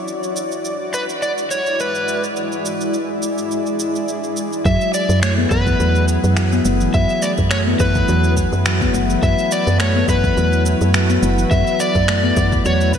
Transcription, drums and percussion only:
0.08 shaker
0.23 shaker
0.36 shaker
0.52 shaker
0.65 shaker
0.94 shaker
1.09 shaker
1.23 shaker
1.38 shaker
1.51 shaker
1.66 shaker
1.80 shaker
1.95 shaker
2.08 shaker
2.24 shaker
2.36 shaker
2.52 shaker
2.66 shaker
2.81 shaker
2.94 shaker
3.23 shaker
3.38 shaker
3.51 shaker
3.67 shaker
3.80 shaker
3.96 shaker
4.08 shaker
4.24 shaker
4.37 shaker
4.53 shaker
4.66 kick, shaker
4.81 shaker
4.94 shaker
5.10 shaker
5.23 finger snap, shaker
5.51 kick, shaker
5.67 kick, shaker
5.80 shaker
5.95 shaker
6.08 shaker
6.24 shaker
6.37 finger snap, shaker
6.52 shaker
6.65 shaker
6.81 shaker
6.94 kick, shaker
7.09 shaker
7.22 shaker
7.38 kick, shaker
7.51 finger snap, shaker
7.80 kick, shaker
7.95 kick, shaker
8.08 shaker
8.24 shaker
8.37 kick, shaker
8.53 shaker
8.66 finger snap, shaker
8.81 kick, shaker
8.94 shaker
9.10 shaker
9.23 kick, shaker
9.39 shaker
9.52 shaker
9.67 shaker
9.80 finger snap, shaker
10.08 kick, shaker
10.24 kick, shaker
10.37 shaker
10.53 shaker
10.66 shaker
10.81 shaker
10.94 finger snap, shaker
11.10 shaker
11.23 shaker
11.39 shaker
11.51 kick, shaker
11.67 shaker
11.80 shaker
11.95 kick, shaker
12.08 finger snap, shaker
12.37 kick, shaker
12.52 kick, shaker
12.65 shaker
12.81 shaker
12.94 kick, shaker

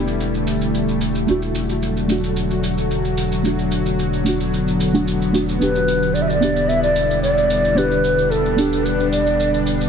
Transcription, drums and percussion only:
0.08 shaker
0.20 shaker
0.34 shaker
0.47 shaker
0.61 shaker
0.75 shaker
0.89 shaker
1.01 shaker
1.15 shaker
1.28 shaker
1.42 shaker
1.55 shaker
1.69 shaker
1.83 shaker
1.97 shaker
2.09 shaker
2.24 shaker
2.37 shaker
2.51 shaker
2.64 shaker
2.78 shaker
2.91 shaker
3.05 shaker
3.18 shaker
3.32 shaker
3.45 shaker
3.59 shaker
3.72 shaker
3.86 shaker
3.99 shaker
4.13 shaker
4.26 shaker
4.40 shaker
4.54 shaker
4.68 shaker
4.81 shaker
4.95 shaker
5.08 shaker
5.22 shaker
5.35 shaker
5.49 shaker
5.62 shaker
5.75 shaker
5.88 shaker
6.03 shaker
6.15 shaker
6.30 shaker
6.42 shaker
6.56 shaker
6.69 shaker
6.83 shaker
6.96 shaker
7.11 shaker
7.24 shaker
7.38 shaker
7.50 shaker
7.65 shaker
7.77 shaker
7.92 shaker
8.04 shaker
8.19 shaker
8.31 shaker
8.46 shaker
8.58 shaker
8.73 shaker
8.86 shaker
9.00 shaker
9.13 shaker
9.27 shaker
9.40 shaker
9.54 shaker
9.67 shaker
9.81 shaker

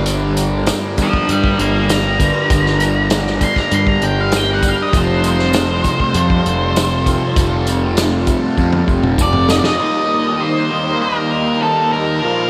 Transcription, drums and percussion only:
0.06 closed hi-hat, tambourine
0.37 closed hi-hat, tambourine
0.67 snare, closed hi-hat, tambourine
0.98 kick, closed hi-hat, tambourine
1.13 kick
1.29 closed hi-hat
1.44 kick
1.59 closed hi-hat
1.89 snare, closed hi-hat, tambourine
2.20 kick, closed hi-hat, tambourine
2.50 kick, closed hi-hat, tambourine
2.66 snare
2.80 closed hi-hat, tambourine
3.10 snare, closed hi-hat, tambourine
3.27 snare
3.41 kick, closed hi-hat, tambourine
3.56 kick, snare
3.71 closed hi-hat
3.87 kick
4.02 closed hi-hat
4.32 snare, closed hi-hat, tambourine
4.63 kick, closed hi-hat, tambourine
4.93 kick, closed hi-hat, tambourine
5.24 closed hi-hat, tambourine
5.39 snare
5.53 snare, closed hi-hat, tambourine
5.84 kick, closed hi-hat, tambourine
6.00 kick
6.14 closed hi-hat
6.30 kick
6.46 closed hi-hat
6.76 snare, closed hi-hat, tambourine
7.06 kick, closed hi-hat, tambourine
7.36 kick, closed hi-hat, tambourine
7.67 closed hi-hat, tambourine
7.97 snare, closed hi-hat, tambourine
8.27 kick, closed hi-hat, tambourine
8.58 kick, tambourine
8.73 high tom
8.88 kick, tambourine
9.03 mid tom
9.18 kick, tambourine
9.33 mid tom
9.49 snare, tambourine
9.64 snare

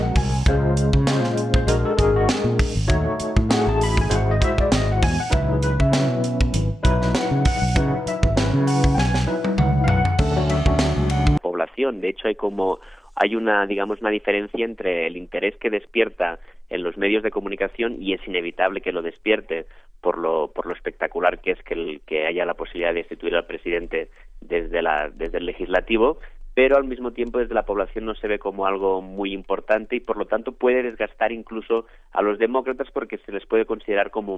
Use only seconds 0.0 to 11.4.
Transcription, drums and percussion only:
0.15 kick, open hi-hat
0.46 kick, closed hi-hat
0.77 closed hi-hat
0.93 kick
1.07 snare, closed hi-hat
1.24 snare
1.37 closed hi-hat
1.54 kick
1.68 closed hi-hat
1.99 kick, closed hi-hat
2.29 snare, closed hi-hat
2.59 kick, open hi-hat
2.90 kick, closed hi-hat
3.20 closed hi-hat
3.37 kick
3.51 snare, closed hi-hat
3.81 open hi-hat
3.97 kick
4.11 closed hi-hat
4.42 kick, closed hi-hat
4.58 kick
4.72 snare, closed hi-hat
5.03 kick, open hi-hat
5.32 kick, closed hi-hat
5.63 closed hi-hat
5.80 kick
5.93 snare, closed hi-hat
6.24 closed hi-hat
6.41 kick
6.54 closed hi-hat
6.85 kick, closed hi-hat
7.02 snare
7.15 snare, closed hi-hat
7.45 kick, open hi-hat
7.76 kick, closed hi-hat
8.07 closed hi-hat
8.23 kick
8.37 snare, closed hi-hat
8.67 open hi-hat
8.84 kick
8.98 snare
9.14 snare
9.45 high tom
9.58 mid tom
9.88 floor tom
10.05 floor tom
10.18 kick, crash
10.49 ride bell
10.66 kick
10.79 snare, ride bell
11.10 ride bell
11.27 kick

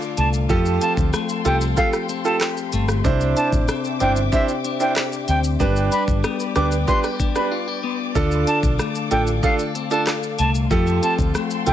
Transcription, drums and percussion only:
0.02 shaker
0.17 closed hi-hat, shaker
0.34 shaker
0.50 kick, shaker
0.65 shaker
0.81 closed hi-hat, shaker
0.97 kick, shaker
1.13 cross-stick, shaker
1.29 shaker
1.45 closed hi-hat, shaker
1.61 shaker
1.77 kick, shaker
1.93 cross-stick, shaker
2.09 closed hi-hat, shaker
2.25 shaker
2.41 cross-stick, clap, shaker
2.57 shaker
2.72 closed hi-hat, shaker
2.89 cross-stick, shaker
3.05 kick, shaker
3.21 shaker
3.37 closed hi-hat, shaker
3.53 kick, shaker
3.69 cross-stick, shaker
3.84 shaker
4.00 closed hi-hat, shaker
4.16 shaker
4.32 kick, shaker
4.48 shaker
4.65 closed hi-hat, shaker
4.80 shaker
4.96 cross-stick, clap, shaker
5.12 shaker
5.28 closed hi-hat, shaker
5.44 shaker
5.60 kick, shaker
5.76 shaker
5.92 closed hi-hat, shaker
6.08 kick, shaker
6.24 cross-stick, shaker
6.40 shaker
6.56 cross-stick, closed hi-hat, shaker
6.72 shaker
6.88 kick, shaker
7.04 cross-stick, shaker
7.20 kick, closed hi-hat, shaker
7.35 cross-stick, shaker
8.15 kick, shaker
8.31 shaker
8.47 closed hi-hat, shaker
8.63 kick, shaker
8.79 cross-stick, shaker
8.95 shaker
9.11 closed hi-hat, shaker
9.27 shaker
9.43 kick, shaker
9.59 shaker
9.75 closed hi-hat, shaker
9.91 shaker
10.07 cross-stick, clap, shaker
10.23 shaker
10.39 closed hi-hat, shaker
10.55 shaker
10.71 kick, shaker
10.87 shaker
11.03 closed hi-hat, shaker
11.19 kick, shaker
11.35 cross-stick, shaker
11.51 shaker
11.67 closed hi-hat, shaker

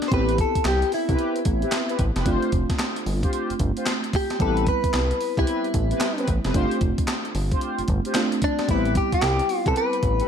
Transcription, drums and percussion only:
0.02 snare, closed hi-hat
0.12 kick, closed hi-hat
0.29 closed hi-hat
0.38 kick, closed hi-hat
0.55 kick, closed hi-hat
0.65 snare, clap, closed hi-hat
0.82 closed hi-hat
0.92 open hi-hat
1.09 kick, closed hi-hat
1.19 closed hi-hat
1.36 closed hi-hat
1.45 kick, closed hi-hat
1.62 closed hi-hat
1.72 snare, clap, closed hi-hat
1.89 closed hi-hat
1.99 kick, closed hi-hat
2.16 snare, closed hi-hat
2.26 kick, closed hi-hat
2.43 closed hi-hat
2.52 kick, closed hi-hat
2.70 kick, snare, closed hi-hat
2.79 snare, clap, closed hi-hat
2.96 closed hi-hat
3.06 open hi-hat
3.23 kick, closed hi-hat
3.33 closed hi-hat
3.50 closed hi-hat
3.59 kick, closed hi-hat
3.77 closed hi-hat
3.86 snare, clap, closed hi-hat
4.04 closed hi-hat
4.13 kick, open hi-hat
4.30 snare, closed hi-hat
4.40 kick, closed hi-hat
4.57 closed hi-hat
4.67 kick, closed hi-hat
4.84 kick, closed hi-hat
4.94 snare, clap, closed hi-hat
5.11 closed hi-hat
5.21 open hi-hat
5.37 kick, closed hi-hat
5.47 closed hi-hat
5.64 closed hi-hat
5.74 kick, closed hi-hat
5.91 closed hi-hat
6.01 snare, clap, closed hi-hat
6.18 closed hi-hat
6.28 kick, closed hi-hat
6.44 snare, closed hi-hat
6.54 kick, closed hi-hat
6.71 closed hi-hat
6.81 kick, closed hi-hat
6.98 kick, closed hi-hat
7.08 snare, clap, closed hi-hat
7.25 closed hi-hat
7.35 open hi-hat
7.51 kick, closed hi-hat
7.61 closed hi-hat
7.79 closed hi-hat
7.88 kick, closed hi-hat
8.05 closed hi-hat
8.15 snare, clap, closed hi-hat
8.32 closed hi-hat
8.42 kick, closed hi-hat
8.59 snare, closed hi-hat
8.69 kick, closed hi-hat
8.85 closed hi-hat
8.95 kick, closed hi-hat
9.12 kick, closed hi-hat
9.22 snare, clap, closed hi-hat
9.39 closed hi-hat
9.49 open hi-hat
9.66 kick, closed hi-hat
9.76 closed hi-hat
9.93 closed hi-hat
10.03 kick, closed hi-hat
10.20 closed hi-hat

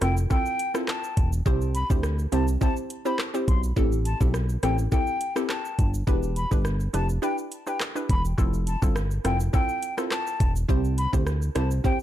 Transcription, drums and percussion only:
0.02 cross-stick, closed hi-hat, shaker
0.17 shaker
0.30 kick, shaker
0.46 shaker
0.59 closed hi-hat, shaker
0.75 cross-stick, shaker
0.88 cross-stick, clap, shaker
1.04 shaker
1.17 kick, closed hi-hat, shaker
1.33 shaker
1.46 kick, shaker
1.61 shaker
1.75 closed hi-hat, shaker
1.90 kick, shaker
2.03 cross-stick, shaker
2.19 shaker
2.32 closed hi-hat, shaker
2.48 shaker
2.61 kick, shaker
2.76 shaker
2.90 closed hi-hat, shaker
3.06 shaker
3.19 cross-stick, clap, shaker
3.34 shaker
3.48 kick, closed hi-hat, shaker
3.63 shaker
3.77 kick, shaker
3.92 shaker
4.05 closed hi-hat, shaker
4.21 kick, shaker
4.34 cross-stick, shaker
4.49 shaker
4.63 cross-stick, closed hi-hat, shaker
4.78 shaker
4.92 kick, shaker
5.07 shaker
5.21 closed hi-hat, shaker
5.36 cross-stick, shaker
5.50 cross-stick, clap, shaker
5.65 shaker
5.79 kick, closed hi-hat, shaker
5.94 shaker
6.07 kick, shaker
6.23 shaker
6.36 closed hi-hat, shaker
6.52 kick, shaker
6.65 cross-stick, shaker
6.80 shaker
6.94 closed hi-hat, shaker
7.09 shaker
7.23 shaker
7.38 shaker
7.52 closed hi-hat, shaker
7.67 shaker
7.80 cross-stick, clap, shaker
7.96 shaker
8.09 kick, closed hi-hat, shaker
8.25 shaker
8.38 kick, shaker
8.54 shaker
8.67 closed hi-hat, shaker
8.82 kick, shaker
8.96 cross-stick, shaker
9.11 shaker
9.25 cross-stick, closed hi-hat, shaker
9.40 shaker
9.53 kick, shaker
9.69 shaker
9.83 closed hi-hat, shaker
9.98 cross-stick, shaker
10.11 cross-stick, clap, shaker
10.27 shaker
10.40 kick, closed hi-hat, shaker
10.56 shaker
10.69 kick, shaker
10.85 shaker
10.98 closed hi-hat, shaker
11.13 kick, shaker
11.27 cross-stick, shaker
11.42 shaker
11.56 cross-stick, closed hi-hat, shaker
11.71 shaker
11.84 kick, shaker
12.00 shaker

